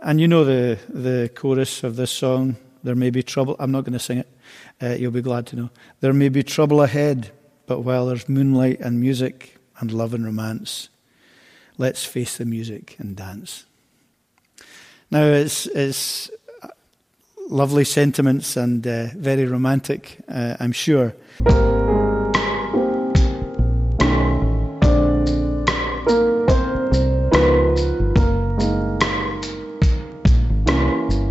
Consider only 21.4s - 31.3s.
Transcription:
Already playing: upright piano G3 G#3 C4 D#4 C5
21.46 fingered electric bass G#1, upright piano G3 A#3 C4 A#4, kick
21.50 closed hi-hat
21.88 upright piano G#3 G#4
22.34 cross-stick, closed hi-hat
22.73 upright piano A#3 C4 G4
23.15 kick, closed hi-hat
23.41 muted fingered electric bass stroke
23.59 fingered electric bass A#1
23.98 fingered electric bass B1, upright piano D#3 A3 C#4, cross-stick, closed hi-hat
24.42 fingered electric bass A1
24.82 fingered electric bass A#1, upright piano D3 G#3 C4 D4 D5, kick, closed hi-hat
25.27 shaker
25.67 cross-stick, closed hi-hat
26.06 upright piano A#3 A#4, shaker
26.48 upright piano C4 C5, kick, closed hi-hat
26.75 muted fingered electric bass stroke
26.92 fingered electric bass C2, shaker
27.32 fingered electric bass C#2, upright piano F3 B3 D#4 A#4 B4, cross-stick, closed hi-hat
27.77 shaker
28.00 fingered electric bass G1
28.15 fingered electric bass F#1, upright piano A#3 A#4, kick, closed hi-hat
28.57 upright piano G#3 A#3 D#4, shaker
29.01 cross-stick, closed hi-hat
29.43 closed hi-hat, shaker
29.82 kick, closed hi-hat
30.25 fingered electric bass A#1, kick, closed hi-hat, shaker
30.50 fingered electric bass G#1
30.66 fingered electric bass C2, upright piano E3 A#3 C#4, cross-stick, closed hi-hat
31.09 fingered electric bass G1, shaker

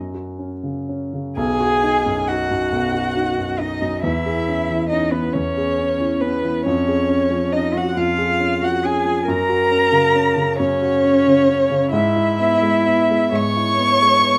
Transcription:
Already playing: grand piano F#2
0.14 grand piano F#4
0.39 grand piano C#4
0.63 grand piano C#3
0.89 grand piano C#4
1.14 grand piano C#3
1.36 grand piano B1, cello G#4, violin G#5
1.60 grand piano F#4
1.83 grand piano D#4
2.06 grand piano F#2
2.27 grand piano D#4, cello F#4, violin F#5
2.51 grand piano F#2
2.72 grand piano B1
2.94 grand piano F#4
3.17 grand piano D#4
3.38 grand piano F#2
3.58 grand piano D#4, cello D#4, violin D#5
3.82 grand piano F#2
4.02 grand piano E2, cello E4, violin E5
4.26 grand piano G#4
4.48 grand piano C#4
4.70 grand piano E3
4.89 grand piano C#4, cello D#4, violin D#5
5.11 grand piano E3, cello B3, violin B4
5.32 grand piano E2, cello C#4, violin C#5
5.57 grand piano G#4
5.78 grand piano C#4
6.00 grand piano E3
6.21 cello B3, grand piano C#4, violin B4
6.44 grand piano E3
6.65 grand piano F2, cello C#4, violin C#5
6.88 grand piano G#4
7.09 grand piano C#4
7.30 grand piano F3
7.52 grand piano C#4, cello D#4, violin D#5
7.73 grand piano F3, cello F#4, violin F#5
7.96 grand piano F2, cello F4, violin F5
8.18 grand piano G#4
8.40 grand piano C#4
8.62 grand piano F3, cello F#4, violin F#5
8.83 grand piano C#4, cello G#4, violin G#5
9.05 grand piano F3
9.26 grand piano F#2, cello A#4, violin A#5
9.49 grand piano F#4
9.71 grand piano C#4
9.92 grand piano C#3
10.15 grand piano C#4
10.37 grand piano C#3
10.58 grand piano F#2, cello C#4, violin C#5
10.82 grand piano F#4
11.04 grand piano C#4
11.27 grand piano C#3
11.48 grand piano C#4
11.71 grand piano C#3
11.91 grand piano G#2, cello E4, violin E5
12.15 grand piano E4
12.39 grand piano B3
12.62 grand piano G#3
12.86 grand piano B3
13.10 grand piano G#3
13.32 grand piano G#2, cello C#5, violin C#6
13.56 grand piano E4
13.78 grand piano B3
14.01 grand piano G#3
14.22 grand piano B3

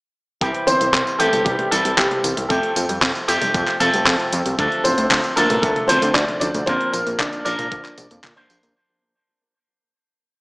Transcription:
0.41 analog synth bass C2, synth arpeggio sound C3, clean electric guitar E3 G3 C4 G4, kick, closed hi-hat, tambourine
0.54 closed hi-hat
0.67 analog synth bass G1, synth arpeggio sound E3, grand piano C4 C5, closed hi-hat, tambourine
0.81 analog synth bass C2, synth arpeggio sound G3, closed hi-hat, tambourine
0.94 analog synth bass C2, synth arpeggio sound C3, kick, clap, closed hi-hat, tambourine
1.07 closed hi-hat, tambourine
1.18 analog synth bass C2, synth arpeggio sound E3, clean electric guitar E3 G3 C4 G4, grand piano A3 A4, closed hi-hat, tambourine
1.33 analog synth bass G1, synth arpeggio sound G3, closed hi-hat, high tom, tambourine
1.45 analog synth bass C2, synth arpeggio sound C3, grand piano G3 G4, kick, closed hi-hat, tambourine
1.59 closed hi-hat, high tom
1.71 analog synth bass C2, synth arpeggio sound E3, clean electric guitar E3 G3 C4 A4, closed hi-hat, tambourine
1.85 analog synth bass C2, synth arpeggio sound G3, closed hi-hat, tambourine
1.97 analog synth bass C2, synth arpeggio sound C3, grand piano G3 G4, kick, clap, closed hi-hat, tambourine
2.11 closed hi-hat, high tom
2.24 analog synth bass C2, synth arpeggio sound E3, closed hi-hat, tambourine
2.37 analog synth bass C2, synth arpeggio sound G3, closed hi-hat, high tom, tambourine
2.49 analog synth bass F2, synth arpeggio sound C3, clean electric guitar F3 A3 C4 G4, grand piano A3 A4, kick, closed hi-hat, tambourine
2.63 closed hi-hat
2.76 analog synth bass F2, synth arpeggio sound F3, closed hi-hat, tambourine
2.89 analog synth bass F2, synth arpeggio sound G3, closed hi-hat, tambourine
3.02 analog synth bass F2, synth arpeggio sound C3, kick, clap, closed hi-hat, tambourine
3.15 closed hi-hat, tambourine
3.28 analog synth bass F2, synth arpeggio sound F3, clean electric guitar F3 A3 C4 G4, closed hi-hat, tambourine
3.42 analog synth bass F1, synth arpeggio sound G3, closed hi-hat, high tom, tambourine
3.54 analog synth bass F2, synth arpeggio sound C3, kick, closed hi-hat, tambourine
3.67 clap, closed hi-hat
3.80 analog synth bass F2, synth arpeggio sound F3, clean electric guitar F3 A3 C4 A4, closed hi-hat, high tom, tambourine
3.94 analog synth bass F1, synth arpeggio sound G3, closed hi-hat, tambourine
4.06 analog synth bass F2, synth arpeggio sound C3, kick, clap, closed hi-hat, high tom, tambourine
4.20 closed hi-hat
4.33 analog synth bass F2, synth arpeggio sound F3, closed hi-hat, tambourine
4.46 analog synth bass C2, synth arpeggio sound G3, closed hi-hat, tambourine
4.58 analog synth bass D2, synth arpeggio sound D3, clean electric guitar F3 A3 D4 A4, kick, closed hi-hat, tambourine
4.72 closed hi-hat
4.84 analog synth bass D1, synth arpeggio sound F3, grand piano C4 C5, closed hi-hat, tambourine
4.98 analog synth bass D2, synth arpeggio sound A3, closed hi-hat, tambourine
5.11 analog synth bass D2, synth arpeggio sound D3, kick, clap, closed hi-hat, tambourine
5.24 closed hi-hat, tambourine
5.36 analog synth bass D2, synth arpeggio sound F3, clean electric guitar F3 A3 D4 A4, grand piano A#3 A#4, closed hi-hat, tambourine
5.50 analog synth bass A1, synth arpeggio sound A3, closed hi-hat, high tom, tambourine
5.62 analog synth bass D2, synth arpeggio sound D3, grand piano A3 A4, kick, closed hi-hat, tambourine
5.76 closed hi-hat, high tom
5.88 analog synth bass D2, synth arpeggio sound F3, clean electric guitar F3 A3 D4 C5, grand piano C4 C5, closed hi-hat, tambourine
6.02 analog synth bass D2, synth arpeggio sound A3, closed hi-hat, tambourine
6.14 analog synth bass D2, synth arpeggio sound D3, grand piano D4 D5, kick, clap, closed hi-hat, tambourine
6.28 closed hi-hat, high tom
6.40 analog synth bass D2, synth arpeggio sound F3, grand piano D4 D5, closed hi-hat, tambourine
6.54 analog synth bass D2, synth arpeggio sound A3, closed hi-hat, high tom, tambourine
6.66 analog synth bass A#1, clean electric guitar A#2 F3 A#3 D4 A#4, synth arpeggio sound D3, grand piano C4 C5, kick, closed hi-hat, tambourine
6.81 closed hi-hat
6.92 analog synth bass A#1, synth arpeggio sound F3, grand piano A#3 A#4, closed hi-hat, tambourine
7.07 analog synth bass A#1, synth arpeggio sound A#3, closed hi-hat, tambourine
7.18 analog synth bass A#1, synth arpeggio sound D3, grand piano D4 D5, kick, clap, closed hi-hat, tambourine
7.33 closed hi-hat, tambourine
7.45 analog synth bass A#1, clean electric guitar A#2 F3 A#3 D4 A#4, synth arpeggio sound F3, grand piano D4 D5, closed hi-hat, tambourine
7.59 analog synth bass A#2, synth arpeggio sound A#3, closed hi-hat, high tom, tambourine
7.72 analog synth bass A#1, synth arpeggio sound D3, kick, closed hi-hat, tambourine
7.85 clap, closed hi-hat, tambourine
7.98 analog synth bass A#1, synth arpeggio sound F3, closed hi-hat, high tom, tambourine
8.11 analog synth bass F2, synth arpeggio sound A#3, closed hi-hat, tambourine
8.24 analog synth bass A#2, synth arpeggio sound D3, kick, clap, closed hi-hat, high tom, tambourine
8.36 clean electric guitar A#2 F3 A#3 D4 C5, closed hi-hat
8.50 analog synth bass A#1, synth arpeggio sound F3, closed hi-hat, tambourine
8.63 analog synth bass A#1, synth arpeggio sound A#3, closed hi-hat, tambourine

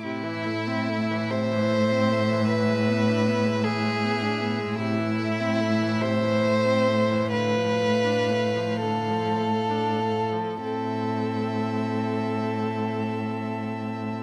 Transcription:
0.03 cello A2, viola C3, violin E4 E5
0.23 viola E3
0.45 viola A3
0.67 viola C4
0.89 viola A3
1.10 viola E3
1.30 viola C3, violin C5
1.51 viola E3
1.71 viola A3
1.91 viola C4
2.11 viola A3
2.31 viola E3
2.49 viola E3, violin B4
2.70 viola G#3
2.88 viola B3
3.09 viola D4
3.28 viola B3
3.46 viola G#3
3.64 viola E3, violin G#4
3.85 viola G#3
4.04 viola B3
4.22 viola D4
4.41 viola B3
4.60 viola G#3
4.78 cello A2, viola C3, violin E4 E5
4.99 viola E3
5.19 viola A3
5.40 viola C4
5.61 viola A3
5.82 viola E3
6.02 viola C3, violin C5
6.23 viola E3
6.43 viola A3
6.66 viola C4
6.88 viola A3
7.11 viola E3
7.32 viola D3, violin B4 F5
7.57 viola F3
7.81 viola A3
8.05 viola D4
8.30 viola A3
8.56 viola F3
8.81 viola D3, violin A4
9.10 viola F3
9.40 viola A3
9.70 viola D4
10.00 viola A3
10.32 viola F3
10.60 cello A2, viola C4, violin A4 E5

